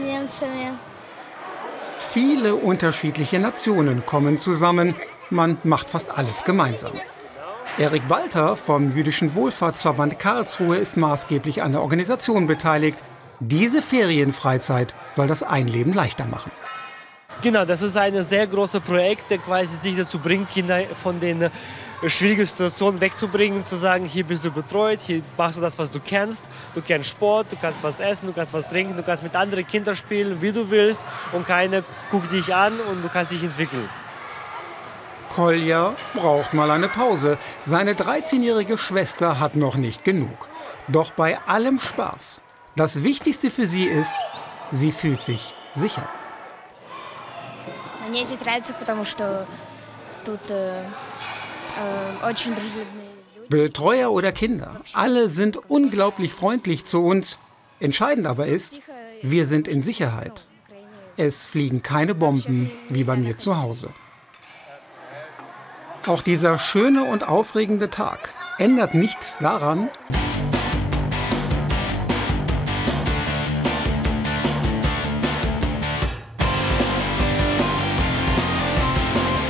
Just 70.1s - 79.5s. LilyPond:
<<
  \new Staff \with { instrumentName = "Lead electric guitar" } { \time 4/4 \key g \minor \tempo 4 = 153 r1 | r1 | r1 | r1 |
<c' c''>4. r8 <d' d''>4 <f' f''>8 <g' g''>8 | <f' f''>4 <ees' ees''>8 <d' d''>8 <c' c''>4. r8 | }
  \new Staff \with { instrumentName = "Distorted electric guitar" } { \clef bass \time 4/4 \key g \minor r1 | r1 | r1 | r1 |
<g, d g bes d'>4. <g, d g bes d'>2~ <g, d g bes d'>8 | <f, c f a c'>4. <f, c f a c'>2~ <f, c f a c'>8 | }
  \new Staff \with { instrumentName = "Distorted electric guitar" } { \clef bass \time 4/4 \key g \minor <g, d g>8 <g, d>8 <g, d g>8 <g, d>8 <g, d>8 <g, d g>8 <g, d>8 <g, d>8 | <g, d g>8 <g, d>8 <g, d g>8 <g, d>8 <g, d>8 <g, d g>8 <g, d>8 <d a d'>8 | <d a d'>8 <d a>8 <d a d'>8 <d a>8 <d a>8 <d a d'>8 <d a>8 <d a>8 | <d a d'>8 <d a>8 <d a d'>8 <d a>8 <d a>8 <d a d'>8 r4 |
<g, d g>8 <g, d g>8 <g, d g>8 <g, d g>8 <g, d g>8 <g, d g>8 <g, d g>8 <g, d g>8 | <f, c f>8 <f, c f>8 <f, c f>8 <f, c f>8 <f, c f>8 <f, c f>8 <f, c f>8 <f, c f>8 | }
  \new Staff \with { instrumentName = "Distorted electric guitar" } { \clef bass \time 4/4 \key g \minor <g, d g>8 <g, d>8 <g, d g>8 <g, d>8 <g, d>8 <g, d g>8 <g, d>8 <g, d>8 | <g, d g>8 <g, d>8 <g, d g>8 <g, d>8 <g, d>8 <g, d g>8 <g, d>8 <d a d'>8 | <d a d'>8 <d a>8 <d a d'>8 <d a>8 <d a>8 <d a d'>8 <d a>8 <d a>8 | <d a d'>8 <d a>8 <d a d'>8 <d a>8 <d a>8 <d a d'>8 r4 |
<g, d g>8 <g, d g>8 <g, d g>8 <g, d g>8 <g, d g>8 <g, d g>8 <g, d g>8 <g, d g>8 | <f, c f>8 <f, c f>8 <f, c f>8 <f, c f>8 <f, c f>8 <f, c f>8 <f, c f>8 <f, c f>8 | }
  \new Staff \with { instrumentName = "Picked electric bass" } { \clef bass \time 4/4 \key g \minor g,,8 g,,8 g,,8 g,,8 g,,8 g,,8 g,,8 d,8 | g,,8 g,,8 g,,8 g,,8 g,,8 g,,8 cis,8 d,8 | d,8 d,8 d,8 d,8 d,8 d,8 d,8 a,8 | d,8 d,8 d,8 d,8 d,8 d,8 r4 |
g,,8 g,,8 g,,4 g,,8 g,,8 g,,8 g,,8 | f,,8 f,,8 f,,8 f,,8 f,,8 f,,8 f,,8 d,8 | }
  \new DrumStaff \with { instrumentName = "Drums" } \drummode { \time 4/4 <hho bd>8 hho8 <hho sn>8 <hho bd>8 <hho bd>8 hho8 <hho sn>8 <hho bd>8 | <hho bd>8 hho8 <hho sn>8 <hho bd>8 <hho bd>8 hho8 <hho sn>8 <hho bd>8 | hho8 hho8 <hho sn>8 <hho bd>8 <hho bd>8 hho8 <hho sn>8 <hho bd>8 | <hho bd>8 hho8 <hho sn>8 <hho bd>8 <hho bd>8 hho8 <cymc bd>4 |
<cymc bd>8. bd16 <hho sn>4 <hho bd>8 bd8 <hho sn>4 | <hho bd>8. bd16 <hho sn>4 <hho bd>8 bd8 <hho sn>4 | }
>>